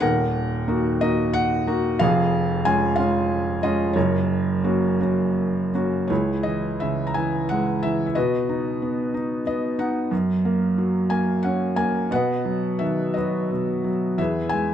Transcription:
0.00 1.97 D#1 medium
0.00 1.97 D#2 medium
0.00 0.99 A#4 medium
0.00 1.05 F#5 loud
0.68 1.00 A#3 medium
0.68 1.00 D#4 soft
0.68 1.00 F#4 medium
1.01 1.66 A#3 medium
1.01 1.66 D#4 soft
1.01 1.66 F#4 medium
1.01 1.36 D#5 medium
1.33 1.96 F#5 loud
1.67 1.99 A#3 medium
1.67 1.99 D#4 medium
1.67 2.00 F#4 medium
1.99 3.92 F1 medium
1.99 3.92 F2 medium
1.99 2.95 G#4 medium
1.99 2.67 F5 loud
2.65 2.97 G#3 medium
2.65 2.97 C#4 soft
2.65 2.98 F4 medium
2.65 2.99 G#5 medium
2.96 3.61 G#3 medium
2.96 3.61 C#4 soft
2.96 3.58 F5 medium
3.00 3.62 F4 medium
3.63 3.95 G#3 medium
3.63 3.95 C#4 soft
3.63 3.95 F4 medium
3.63 3.97 D#5 medium
3.93 6.06 F#1 medium
3.93 6.06 F#2 medium
3.93 5.70 A#4 medium
3.93 5.68 C#5 medium
4.64 4.98 A#3 soft
4.64 4.99 C#4 soft
4.64 4.99 F#4 medium
5.00 5.71 A#3 soft
5.00 5.72 C#4 soft
5.00 5.72 F#4 soft
5.74 6.09 A#3 soft
5.74 6.09 C#4 soft
5.74 6.10 F#4 medium
6.07 8.12 C#2 medium
6.07 7.12 E4 soft
6.07 7.12 G#4 soft
6.07 6.46 C#5 medium
6.43 7.16 E3 soft
6.43 6.81 D#5 medium
6.80 8.12 C#3 soft
6.80 7.09 E5 medium
7.07 7.15 A#5 medium
7.14 7.83 E3 soft
7.14 7.47 G#5 medium
7.49 8.14 G#3 soft
7.49 7.80 F#5 medium
7.83 8.15 E3 medium
7.83 8.05 E5 medium
8.06 8.14 E5 medium
8.15 10.08 B2 medium
8.15 9.42 F#4 medium
8.15 9.42 B4 medium
8.15 9.42 D#5 medium
8.49 9.13 D#4 medium
8.82 9.45 B3 soft
9.14 9.77 D#4 medium
9.46 10.10 B3 medium
9.46 9.77 D#5 medium
9.79 10.11 D#4 medium
9.79 10.09 F#5 medium
10.11 12.07 F#2 medium
10.45 11.09 A#3 medium
10.78 12.08 F#3 medium
11.10 11.75 A#3 medium
11.10 11.44 G#5 medium
11.43 12.10 C#4 medium
11.43 11.74 F#5 medium
11.76 12.10 A#3 medium
11.76 12.09 G#5 medium
12.11 13.49 B2 medium
12.11 13.13 B4 medium
12.11 12.83 F#5 medium
12.15 13.12 D#5 medium
12.45 13.14 F#3 medium
12.79 14.14 D#3 soft
12.79 13.16 E5 medium
13.14 13.83 F#3 soft
13.14 14.15 F#4 soft
13.14 14.15 B4 soft
13.14 13.88 D#5 medium
13.51 14.17 B2 soft
13.84 14.17 F#3 soft
14.18 14.74 E2 medium
14.18 14.74 G#4 medium
14.18 14.74 B4 medium
14.18 14.53 E5 medium
14.49 14.74 G#3 soft
14.49 14.74 G#5 medium

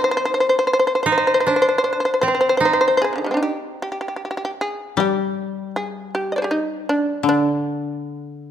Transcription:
0.00 1.76 C4 medium
0.00 1.05 D#4 medium
0.04 0.10 C5 medium
0.11 0.16 C5 medium
0.17 0.24 C5 medium
0.25 0.33 C5 medium
0.34 0.39 C5 medium
0.40 0.48 C5 medium
0.49 0.57 C5 medium
0.59 0.66 C5 medium
0.67 0.72 C5 medium
0.73 0.78 C5 medium
0.79 0.86 C5 medium
0.87 0.94 C5 medium
0.95 1.02 C5 medium
1.03 1.53 D#4 medium
1.03 1.10 C5 medium
1.12 1.16 C5 medium
1.18 1.25 C5 medium
1.27 1.33 C5 medium
1.34 1.39 C5 medium
1.40 1.47 C5 medium
1.47 2.66 D4 medium
1.47 1.55 C5 medium
1.56 1.61 C5 medium
1.62 1.67 C5 medium
1.69 1.76 C5 soft
1.78 1.83 C5 medium
1.84 1.92 C5 soft
1.93 1.99 C5 medium
2.00 2.04 C5 soft
2.05 2.13 C5 medium
2.14 2.20 C5 soft
2.21 4.83 C4 medium
2.21 2.27 C5 medium
2.28 2.33 C5 soft
2.35 2.39 C5 soft
2.41 2.48 C5 soft
2.49 2.56 C5 medium
2.57 4.95 D#4 medium
2.57 2.64 C5 medium
2.65 2.72 C5 medium
2.73 2.80 C5 medium
2.81 2.87 C5 medium
2.88 2.96 C5 medium
2.97 3.03 C5 medium
3.02 3.26 G#4 medium
3.02 3.13 C5 medium
3.13 3.18 C3 soft
3.13 3.30 D3 soft
3.18 3.24 D#3 soft
3.24 3.34 G3 soft
3.24 3.36 G#3 soft
3.31 3.42 C4 soft
3.31 3.48 D4 soft
3.37 3.51 D#4 soft
3.43 3.79 G4 medium
3.82 3.89 G4 medium
3.92 3.97 G4 soft
4.01 4.06 G4 soft
4.08 4.13 G4 soft
4.16 4.21 G4 soft
4.25 4.29 G4 soft
4.31 4.36 G4 soft
4.37 4.43 G4 soft
4.45 4.50 G4 medium
4.61 4.96 G#4 medium
4.97 7.24 G3 medium
4.97 5.70 G4 medium
5.76 6.10 G#4 medium
6.15 6.38 G4 medium
6.32 6.49 D5 soft
6.32 6.36 D#5 soft
6.38 6.42 C5 soft
6.42 6.58 G4 soft
6.42 6.50 G#4 soft
6.51 6.85 D#4 medium
6.89 7.23 D4 medium
7.23 8.50 D3 soft
7.29 8.50 D4 medium

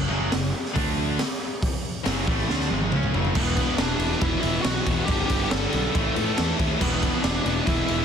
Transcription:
0.10 0.31 F#1 medium
0.10 0.31 F#2 loud
0.10 0.32 C#3 loud
0.10 0.32 F#3 loud
0.32 0.53 F#1 medium
0.32 0.50 F#2 medium
0.32 0.50 C#3 medium
0.32 snare loud
0.32 open hi-hat medium
0.65 snare soft
0.76 1.16 D2 loud
0.76 1.18 D3 medium
0.76 1.18 A3 loud
0.76 1.19 D4 loud
0.76 kick loud
0.76 open hi-hat medium
1.19 snare loud
1.19 open hi-hat medium
1.63 kick loud
1.63 open hi-hat medium
2.06 2.26 F#1 medium
2.06 2.27 F#2 loud
2.06 2.27 C#3 loud
2.06 2.27 F#3 loud
2.06 snare loud
2.06 open hi-hat medium
2.27 2.48 A1 medium
2.27 2.49 A2 medium
2.27 2.49 E3 medium
2.27 2.49 A3 medium
2.27 kick loud
2.39 snare soft
2.49 2.69 D2 loud
2.49 2.70 D3 medium
2.49 2.71 A3 loud
2.49 2.71 D4 loud
2.49 snare medium
2.60 snare medium
2.70 2.91 G#1 medium
2.70 2.91 G#2 medium
2.70 2.91 D#3 loud
2.70 2.90 G#3 loud
2.70 high tom medium
2.81 high tom medium
2.91 3.13 C#2 medium
2.91 3.13 C#3 medium
2.91 3.13 G#3 medium
2.91 3.13 C#4 loud
2.91 mid tom loud
3.03 mid tom medium
3.14 3.34 F#1 loud
3.14 3.35 F#2 medium
3.14 3.35 C#3 medium
3.14 3.35 F#3 medium
3.14 floor tom loud
3.25 floor tom medium
3.35 3.63 E1 medium
3.35 3.56 E2 loud
3.35 3.56 B2 loud
3.35 3.56 E3 loud
3.35 3.76 B3 medium
3.35 kick loud
3.35 crash loud
3.57 3.77 E2 loud
3.57 3.78 B2 loud
3.57 3.78 E3 loud
3.57 kick medium
3.57 ride medium
3.78 3.93 E1 loud
3.78 3.99 E2 medium
3.78 3.99 B2 loud
3.78 3.99 E3 loud
3.78 4.23 D4 medium
3.78 snare loud
3.78 ride loud
3.99 4.13 E1 medium
3.99 4.20 E2 medium
3.99 4.21 B2 medium
3.99 4.21 E3 medium
3.99 ride medium
4.21 4.36 E1 loud
4.21 4.42 E2 loud
4.21 4.43 B2 loud
4.21 4.43 E3 loud
4.21 4.40 E4 loud
4.21 kick loud
4.21 ride loud
4.41 4.57 E1 medium
4.41 4.64 E2 medium
4.41 4.64 B2 medium
4.41 4.64 E3 medium
4.41 4.62 E4 loud
4.41 ride medium
4.62 4.79 B1 medium
4.62 4.86 E2 medium
4.62 4.86 B2 medium
4.62 4.86 E3 loud
4.62 5.05 F#4 loud
4.62 snare loud
4.62 ride loud
4.86 5.01 E1 loud
4.86 5.07 E2 medium
4.86 5.07 B2 loud
4.86 5.07 E3 loud
4.86 kick medium
4.86 ride medium
5.06 5.22 G1 loud
5.06 5.29 G2 loud
5.06 5.29 D3 loud
5.06 5.30 G3 loud
5.06 5.25 G4 loud
5.06 kick loud
5.06 ride loud
5.26 5.44 G1 medium
5.26 5.43 G4 loud
5.26 kick medium
5.26 ride loud
5.30 5.51 G2 loud
5.30 5.51 D3 loud
5.30 5.52 G3 loud
5.44 5.52 G4 medium
5.49 5.66 G1 loud
5.49 5.72 G2 medium
5.49 5.72 D3 loud
5.49 5.73 G3 loud
5.49 6.55 A4 loud
5.49 snare loud
5.49 ride loud
5.73 5.88 B1 medium
5.73 5.94 G2 medium
5.73 5.93 D3 medium
5.73 5.93 G3 medium
5.73 ride medium
5.94 6.09 A1 loud
5.94 6.15 A2 loud
5.94 6.15 E3 loud
5.94 6.16 A3 loud
5.94 kick loud
5.94 ride loud
6.16 6.37 A2 medium
6.16 6.31 A2 loud
6.16 6.37 E3 loud
6.16 6.37 A3 loud
6.16 ride medium
6.38 6.53 E2 medium
6.38 6.58 A2 medium
6.38 6.59 E3 medium
6.38 6.59 A3 medium
6.38 snare loud
6.38 ride loud
6.59 6.73 D#2 loud
6.59 6.80 A2 medium
6.59 6.80 E3 medium
6.59 6.81 A3 loud
6.59 kick medium
6.59 ride medium
6.80 7.09 E1 medium
6.80 7.01 E2 loud
6.80 7.02 B2 loud
6.80 7.03 E3 loud
6.80 7.23 B3 loud
6.80 kick loud
6.80 crash loud
7.03 7.23 E2 medium
7.03 7.24 B2 loud
7.03 7.24 E3 loud
7.03 kick medium
7.03 ride medium
7.23 7.39 E1 medium
7.23 7.45 E2 medium
7.23 7.45 B2 loud
7.23 7.45 E3 loud
7.23 7.64 D4 loud
7.23 snare loud
7.23 ride loud
7.46 7.60 E1 loud
7.46 7.66 E2 medium
7.46 7.66 B2 loud
7.46 7.66 E3 medium
7.46 ride medium
7.66 7.81 E1 loud
7.66 7.88 E2 loud
7.66 7.88 B2 loud
7.66 7.88 E3 loud
7.66 8.05 E4 loud
7.66 kick loud
7.66 ride loud
7.88 8.03 E1 medium
7.88 8.05 E2 medium
7.88 8.05 B2 medium
7.88 8.05 E3 loud
7.88 ride medium

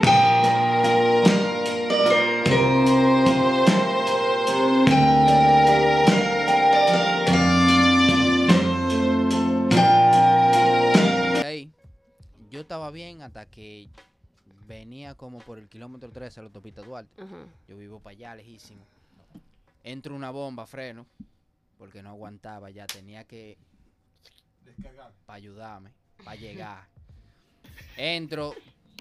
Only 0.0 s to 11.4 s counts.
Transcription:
0.00 2.42 A#1 medium
0.00 2.02 A#2 medium
0.00 2.43 A#3 medium
0.00 2.43 D4 medium
0.00 2.43 F4 medium
0.00 0.40 G4 medium
0.00 2.48 A#4 medium
0.00 kick medium
0.04 1.23 G5 medium
0.04 crash medium
0.43 2.48 A#3 medium
0.43 2.28 A#4 medium
0.43 closed hi-hat soft
0.83 3.27 F4 medium
0.83 closed hi-hat soft
1.22 1.64 G2 medium
1.22 closed hi-hat medium
1.26 snare medium
1.30 1.84 F5 medium
1.66 closed hi-hat medium
1.90 2.08 D5 medium
2.03 2.44 A#2 medium
2.03 2.82 F4 medium
2.03 closed hi-hat soft
2.10 2.49 C5 medium
2.44 4.83 C2 medium
2.44 4.84 C3 medium
2.44 4.06 C3 medium
2.44 7.23 C4 medium
2.44 4.84 F4 medium
2.44 4.84 A#4 medium
2.44 4.88 C5 loud
2.44 kick medium
2.44 closed hi-hat medium
2.51 3.65 A#4 medium
2.87 closed hi-hat medium
3.26 5.68 F4 medium
3.26 kick medium
3.26 closed hi-hat soft
3.67 4.07 A2 medium
3.67 5.23 A#4 soft
3.67 snare medium
3.67 closed hi-hat medium
4.07 4.47 A#2 medium
4.07 closed hi-hat soft
4.47 4.88 C3 medium
4.47 closed hi-hat medium
4.87 7.24 D2 medium
4.87 7.25 D3 medium
4.87 6.05 D3 medium
4.87 8.46 A#3 medium
4.87 7.26 G4 medium
4.87 7.28 A#4 loud
4.87 kick medium
4.87 closed hi-hat medium
4.91 6.11 G5 loud
5.28 6.46 A#3 medium
5.28 6.47 D5 medium
5.28 closed hi-hat soft
5.67 7.24 G4 medium
5.67 7.50 F5 medium
5.67 closed hi-hat soft
6.06 7.22 D3 medium
6.06 snare medium
6.06 closed hi-hat medium
6.11 6.71 F5 medium
6.48 7.23 A#3 medium
6.48 7.65 G5 medium
6.48 closed hi-hat soft
6.73 6.91 D5 medium
6.87 9.72 F3 medium
6.87 closed hi-hat soft
6.93 7.32 F5 medium
7.26 8.47 F2 medium
7.26 8.50 F2 medium
7.26 8.47 D4 medium
7.26 9.69 F4 medium
7.26 8.50 D5 loud
7.26 kick medium
7.26 closed hi-hat medium
7.33 8.48 F5 medium
7.68 8.45 A#3 medium
7.68 closed hi-hat soft
8.09 9.32 F4 medium
8.09 kick medium
8.09 closed hi-hat soft
8.47 9.68 F2 medium
8.47 9.69 F3 medium
8.47 9.69 A4 medium
8.47 9.69 C5 medium
8.47 9.30 C5 medium
8.47 10.08 C5 medium
8.47 snare medium
8.47 closed hi-hat medium
8.51 9.73 F2 medium
8.90 9.67 A3 soft
8.90 closed hi-hat soft
9.31 9.68 A4 medium
9.31 closed hi-hat medium
9.67 11.42 A#1 medium
9.67 10.94 A#2 medium
9.67 11.42 A#3 medium
9.67 11.42 C4 medium
9.67 11.42 D4 medium
9.67 11.42 A#4 medium
9.67 kick medium
9.72 11.42 F3 medium
9.72 10.14 C4 medium
9.72 11.42 D4 medium
9.72 11.42 F4 medium
9.72 10.54 F4 medium
9.72 closed hi-hat medium
9.77 10.97 G5 medium
10.13 11.36 C4 medium
10.13 closed hi-hat soft
10.53 11.42 F4 medium
10.53 closed hi-hat medium
10.94 11.42 F2 medium
10.94 11.42 F5 medium
10.94 snare medium
10.94 closed hi-hat medium
11.34 11.42 C4 medium
11.34 11.42 D4 medium
11.34 closed hi-hat medium

